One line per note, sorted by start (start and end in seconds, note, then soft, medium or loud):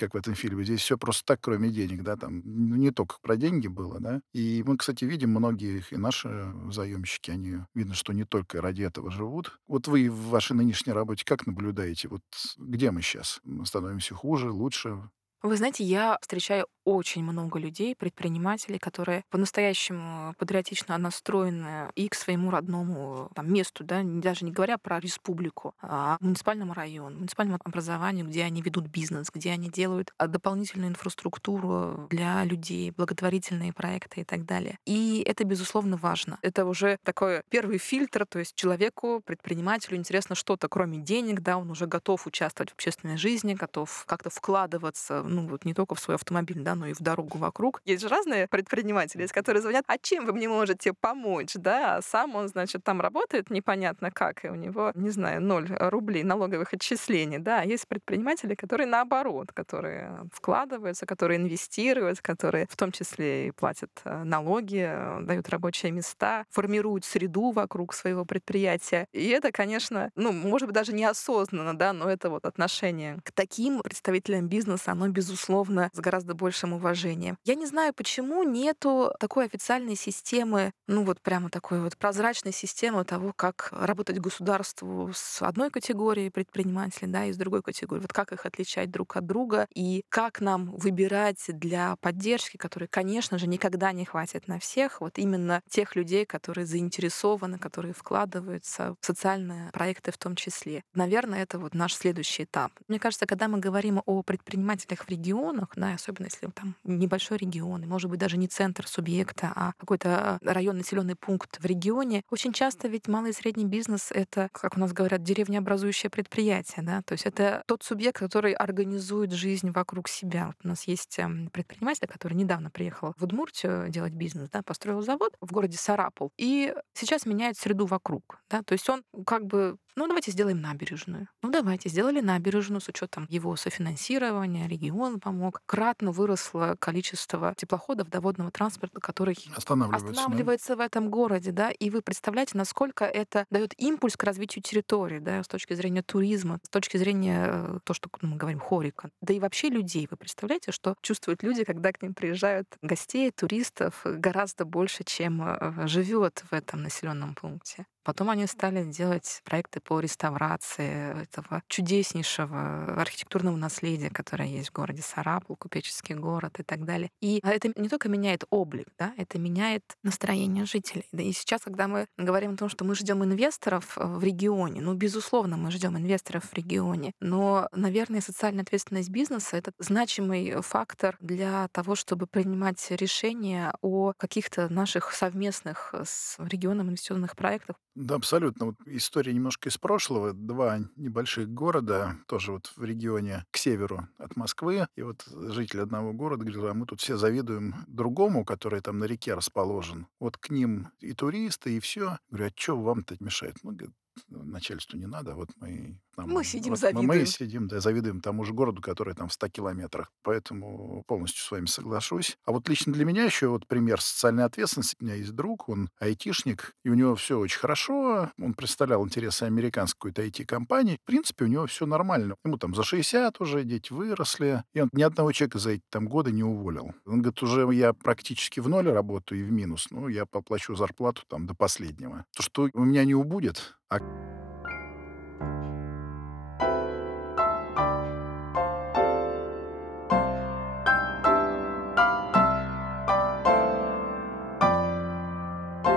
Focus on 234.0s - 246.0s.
234.00 235.34 D2 soft
234.00 235.00 G3 medium
234.00 235.34 F4 soft
234.00 235.35 C5 soft
234.00 235.35 D5 soft
234.00 235.36 E5 soft
234.65 235.36 F6 soft
234.65 235.38 C7 soft
234.71 235.39 D7 soft
235.41 236.59 D2 soft
236.60 237.75 C4 soft
236.60 237.75 E4 soft
236.60 237.75 F#4 soft
236.60 237.75 A4 soft
236.60 237.36 B4 medium
236.60 237.35 E5 medium
236.60 237.36 G5 medium
236.60 237.39 B5 medium
237.38 237.76 E5 medium
237.38 237.76 A5 medium
237.38 237.76 C6 medium
237.38 237.78 E6 medium
237.76 238.92 D2 soft
237.76 238.53 D5 medium
237.76 238.53 G5 medium
237.76 238.53 B5 medium
237.76 238.56 D6 medium
238.55 238.93 C5 medium
238.55 238.93 F5 medium
238.55 238.93 A5 medium
238.55 238.95 C6 medium
238.95 240.09 C4 soft
238.95 240.09 F4 soft
238.95 240.09 G4 soft
238.95 240.08 A4 medium
238.95 240.08 D5 medium
238.95 240.08 F5 medium
238.95 240.10 A5 medium
240.10 241.22 C2 medium
240.10 240.84 C5 medium
240.10 240.84 F5 medium
240.10 240.84 A5 medium
240.10 240.86 C6 medium
240.86 241.23 G5 medium
240.86 241.23 C6 medium
240.86 241.23 E6 medium
240.86 241.25 G6 medium
241.24 242.31 B3 soft
241.24 242.32 D4 soft
241.24 242.32 E4 soft
241.24 242.32 G4 soft
241.24 241.95 E5 medium
241.24 241.95 A5 medium
241.24 241.95 C6 medium
241.24 241.98 E6 loud
241.97 242.32 F5 medium
241.97 242.32 B5 medium
241.97 242.33 D6 medium
241.97 242.35 F6 loud
242.34 243.44 C2 medium
242.34 243.05 E5 medium
242.34 243.05 A5 medium
242.34 243.05 C6 medium
242.34 243.09 E6 loud
243.08 243.45 D5 medium
243.08 243.44 G5 medium
243.08 243.44 B5 medium
243.08 243.46 D6 loud
243.45 244.58 A3 soft
243.45 244.58 B3 soft
243.45 244.58 E4 medium
243.45 244.58 A4 medium
243.45 244.57 C5 medium
243.45 244.58 F5 medium
243.45 244.58 A5 medium
243.45 244.61 C6 loud
244.61 245.82 F2 medium
244.61 245.81 D5 medium
244.61 245.81 G5 medium
244.61 245.81 B5 medium
244.61 245.85 D6 loud
245.84 245.97 A3 soft
245.84 245.97 C4 soft
245.84 245.97 F4 soft
245.84 245.97 G4 medium
245.84 245.97 C5 medium
245.84 245.97 F5 medium
245.84 245.97 A5 medium
245.84 245.97 C6 loud